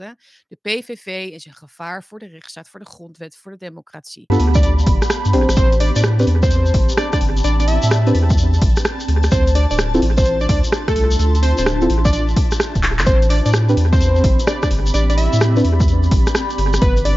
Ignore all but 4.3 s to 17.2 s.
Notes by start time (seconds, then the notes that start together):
Already playing: B3 G4 F5 A5 B5
4.32 B3 D4 F4 A4, closed hi-hat, shekere
4.40 D2, open hi-hat
4.54 D5, kick, shekere
4.63 D5, closed hi-hat, shekere
4.79 shekere
4.86 G1, kick, open hi-hat
5.02 cross-stick, closed hi-hat, shekere
5.10 cross-stick, shekere
5.25 G2, closed hi-hat, shekere
5.33 A1 C4 D4 G4 C5, open hi-hat
5.49 A1, cross-stick, closed hi-hat, shekere
5.55 A1 C5 D5 A5, kick, closed hi-hat, shekere
5.72 closed hi-hat, shekere
5.80 D5, open hi-hat
5.96 A2 D5, closed hi-hat, shekere
6.04 cross-stick
6.19 C4 D4 G4 B4, closed hi-hat, shekere
6.27 E2 B5, open hi-hat
6.43 C5, kick, shekere
6.50 closed hi-hat, shekere
6.66 shekere
6.74 A1, kick, open hi-hat
6.89 closed hi-hat, shekere
6.97 D5, cross-stick, shekere
7.13 D5, kick, cross-stick, closed hi-hat, shekere
7.21 G1, open hi-hat
7.36 closed hi-hat, shekere
7.44 A1 D5, closed hi-hat, shekere
7.60 D5, closed hi-hat, shekere
7.68 E5, open hi-hat
7.82 A2, closed hi-hat, shekere
7.91 cross-stick, shekere
8.07 C4 D4 G4 B4, closed hi-hat, shekere
8.15 E2, open hi-hat
8.30 kick, shekere
8.38 closed hi-hat, shekere
8.53 shekere
8.62 A1, kick, open hi-hat
8.76 cross-stick, closed hi-hat, shekere
8.84 cross-stick, shekere
9.00 closed hi-hat, shekere
9.08 D2 D4, open hi-hat
9.23 F4, cross-stick, closed hi-hat, shekere
9.32 D2 C5, kick, closed hi-hat, shekere
9.47 closed hi-hat, shekere
9.55 D5 C6, open hi-hat
9.64 E5
9.71 D1 D5, closed hi-hat, shekere
9.78 cross-stick, shekere
9.94 C4 E4 F4 A4, closed hi-hat, shekere
10.02 A1, open hi-hat
10.17 C5, kick, shekere
10.24 closed hi-hat, shekere
10.41 D5, shekere
10.49 D2 D5, kick, open hi-hat
10.64 closed hi-hat, shekere
10.72 cross-stick, shekere
10.88 A4, kick, cross-stick, closed hi-hat, shekere
10.96 C2, open hi-hat
11.11 closed hi-hat, shekere
11.19 D2, closed hi-hat, shekere
11.35 closed hi-hat, shekere
11.43 C5, open hi-hat
11.58 D1 C5, closed hi-hat, shekere
11.66 cross-stick, shekere
11.81 C4 E4 F4 A4, closed hi-hat, shekere
11.90 A1, open hi-hat
12.05 D5, kick, shekere
12.13 D5, closed hi-hat, shekere
12.28 shekere
12.36 kick, open hi-hat
12.51 cross-stick, closed hi-hat, shekere
12.60 cross-stick, shekere
12.75 D1, kick, closed hi-hat, shekere
12.83 clap, open hi-hat
12.99 A1, clap, closed hi-hat, shekere
13.06 A1 C4 C5 B5, kick, closed hi-hat, shekere
13.15 G4
13.22 closed hi-hat, shekere
13.30 D5, open hi-hat
13.46 A2 D5, closed hi-hat, shekere
13.53 cross-stick, shekere
13.69 C4 D4 G4 B4 B5, closed hi-hat, shekere
13.73 D5
13.77 E2, open hi-hat
13.92 C5, kick, shekere
14.01 closed hi-hat, shekere
14.16 shekere
14.24 A1, kick, open hi-hat
14.40 closed hi-hat, shekere
14.47 D5, cross-stick, shekere
14.63 D5, kick, cross-stick, closed hi-hat, shekere
14.71 G1, open hi-hat
14.86 closed hi-hat, shekere
14.94 A1 D5, closed hi-hat, shekere
15.10 D5, closed hi-hat, shekere
15.18 E5, open hi-hat
15.33 A2, closed hi-hat, shekere
15.41 cross-stick, shekere
15.57 C4 D4 G4 B4, closed hi-hat, shekere
15.65 E2, open hi-hat
15.80 kick, shekere
15.88 closed hi-hat, shekere
16.03 shekere
16.11 A1, kick, open hi-hat
16.27 cross-stick, closed hi-hat, shekere
16.35 cross-stick, shekere
16.50 closed hi-hat, shekere
16.58 G1 B3, open hi-hat
16.73 F5, cross-stick, closed hi-hat, shekere
16.82 G1 B4, kick, closed hi-hat, shekere
16.97 closed hi-hat, shekere
17.05 D5, open hi-hat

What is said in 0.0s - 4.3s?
Hè? De PVV is een gevaar voor de rechtsstaat, voor de grondwet, voor de democratie.